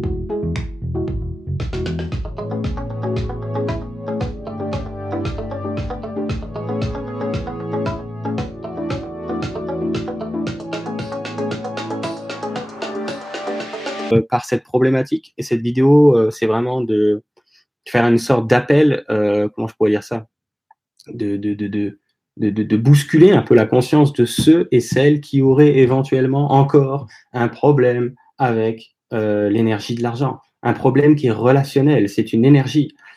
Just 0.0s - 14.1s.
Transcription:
0.03 fingered electric bass E1, synth pluck G#3 E4 F#4, kick
0.29 synth pluck G#3 E4 G#4
0.43 fingered electric bass E2
0.56 finger snap, kick
0.82 fingered electric bass E1
0.94 synth pluck G#3 E4 F#4
1.08 fingered electric bass G#1, kick
1.21 fingered electric bass E1
1.47 fingered electric bass F#1
1.60 kick, snare
1.73 fingered electric bass E1, synth pluck G#3 E4 F#4, snare
1.86 fingered electric bass E2, snare
1.99 snare
2.12 analog synth pad A2 E3 B3 G#4 C#5, kick, snare
2.25 muted clean electric guitar stroke
2.38 clean electric guitar G#3
2.51 synth pluck A3 C#4 G#4, clean electric guitar B3
2.64 kick, snare
2.77 clean electric guitar C#4
2.90 muted clean electric guitar stroke
3.03 synth pluck A3 C#4 F#4, clean electric guitar C#4
3.16 kick, snare
3.29 clean electric guitar B3
3.43 muted clean electric guitar stroke
3.55 synth pluck A3 C#4 G#4, clean electric guitar C#4
3.69 clean electric guitar E4, kick, snare
3.82 muted clean electric guitar stroke
4.08 synth pluck A3 C#4 G#4, clean electric guitar C#4
4.21 analog synth pad G2 D3 A3 G4 D5, clean electric guitar B3, kick, snare
4.47 clean electric guitar A3
4.60 synth pluck A3 D4 G4, muted clean electric guitar stroke
4.73 clean electric guitar C#4, kick, snare
4.86 muted clean electric guitar stroke
5.12 synth pluck A3 D4 E4, clean electric guitar B3
5.25 muted clean electric guitar stroke, kick, snare
5.38 clean electric guitar A3
5.51 clean electric guitar C#4
5.64 synth pluck A3 D4 G4
5.77 muted clean electric guitar stroke, kick, snare
5.90 clean electric guitar B3
6.03 clean electric guitar A3
6.16 synth pluck A3 D4 G4
6.29 analog synth pad A2 E3 B3 G#4 C#5, kick, snare
6.43 muted clean electric guitar stroke
6.56 clean electric guitar G#3
6.68 synth pluck A3 C#4 G#4, clean electric guitar B3
6.82 kick, snare
6.95 clean electric guitar C#4
7.08 muted clean electric guitar stroke
7.21 synth pluck A3 C#4 G#4, clean electric guitar C#4
7.34 kick, snare
7.47 clean electric guitar B3
7.60 muted clean electric guitar stroke
7.73 synth pluck A3 C#4 G#4, clean electric guitar C#4
7.86 clean electric guitar E4, kick, snare
7.99 muted clean electric guitar stroke
8.25 synth pluck A3 C#4 G#4, clean electric guitar C#4
8.38 analog synth pad E2 E3 A3 F#4 D5, clean electric guitar B3, kick, snare
8.64 clean electric guitar A3
8.77 synth pluck A3 D4 E4, muted clean electric guitar stroke
8.90 clean electric guitar C#4, kick, snare
9.03 muted clean electric guitar stroke
9.29 synth pluck A3 D4 E4, clean electric guitar B3
9.42 muted clean electric guitar stroke, kick, snare
9.56 clean electric guitar A3
9.69 clean electric guitar C#4
9.81 synth pluck A3 D4 E4
9.95 muted clean electric guitar stroke, kick, snare
10.08 clean electric guitar B3
10.21 clean electric guitar A3
10.33 synth pluck A3 D4 E4
10.47 analog synth pad A2 B3 C#5 G#5, kick, snare, closed hi-hat, riser
10.60 muted clean electric guitar stroke, closed hi-hat
10.73 clean electric guitar G#3, snare
10.86 synth pluck A3 C#4 G#4, clean electric guitar B3, closed hi-hat
10.99 kick, snare, closed hi-hat, tambourine
11.12 clean electric guitar C#4, closed hi-hat
11.25 muted clean electric guitar stroke, snare
11.38 synth pluck A3 C#4 G#4, clean electric guitar C#4, closed hi-hat
11.51 kick, snare, closed hi-hat
11.64 clean electric guitar B3, closed hi-hat
11.77 muted clean electric guitar stroke, snare
11.90 synth pluck A3 C#4 A4, clean electric guitar C#4, closed hi-hat
12.03 clean electric guitar E4, kick, snare, closed hi-hat, tambourine
12.17 muted clean electric guitar stroke, closed hi-hat
12.29 snare
12.42 synth pluck A3 C#4 G#4, clean electric guitar C#4, closed hi-hat
12.56 analog synth pad G2 D3 A3 G4 D5, clean electric guitar B3, kick, snare, closed hi-hat
12.69 closed hi-hat
12.82 clean electric guitar A3, snare
12.95 synth pluck A3 D4 G4, muted clean electric guitar stroke, closed hi-hat
13.08 clean electric guitar C#4, kick, snare, closed hi-hat, tambourine
13.21 muted clean electric guitar stroke, closed hi-hat
13.34 snare
13.47 synth pluck A3 D4 G4, clean electric guitar B3, closed hi-hat
13.60 muted clean electric guitar stroke, kick, snare, closed hi-hat
13.73 clean electric guitar A3, closed hi-hat
13.86 clean electric guitar C#4, snare
13.99 synth pluck A3 D4 G4, closed hi-hat

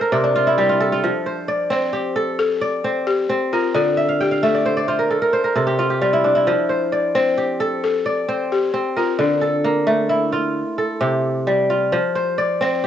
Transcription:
Already playing: kora F4 C5 D5
0.01 kora A#4
0.12 kora C3 D5
0.24 kora D4
0.36 kora F4
0.47 kora E4
0.58 kora G3 G4
0.69 kora F4
0.80 kora A4
0.92 kora F4
1.04 kora F3
1.26 kora C5
1.48 kora D5
1.70 kora C4, balafon C5
1.93 kora G4
2.16 kora A4
2.39 balafon A4
2.61 kora D5
2.84 kora C4 C5
3.07 balafon G4
3.29 kora C4
3.53 balafon F4, kora A#4
3.74 kora D3, balafon F4
3.97 kora E5
4.09 kora F5
4.21 balafon G4, kora G5
4.31 kora F5
4.43 kora A3 E5, balafon A4
4.54 kora D5
4.66 kora C5
4.77 kora D5
4.88 kora F4 C5
4.99 kora A#4
5.10 kora A4
5.22 kora A#4
5.33 kora C5
5.44 kora A#4
5.56 kora C3 A4
5.67 kora G4
5.79 kora F4
5.90 kora G4
6.01 kora G3 F4
6.13 kora E4
6.24 kora D4
6.35 kora E4
6.47 kora F3
6.69 kora C5
6.92 kora D5
7.15 kora C4, balafon C5
7.38 kora G4
7.60 kora A4
7.84 balafon A4
8.06 kora D5
8.28 kora C4 C5
8.52 balafon G4
8.74 kora C4
8.96 balafon F4, kora A#4
9.19 kora D3, balafon D4
9.41 kora A4
9.64 kora A#3
9.87 kora A3
10.09 kora E4
10.32 kora F4
10.78 kora A4
11.01 kora C3 G4
11.47 kora G3
11.70 kora F4
11.92 kora F3
12.15 kora C5
12.38 kora D5
12.61 kora C4, balafon C5
12.84 kora G4

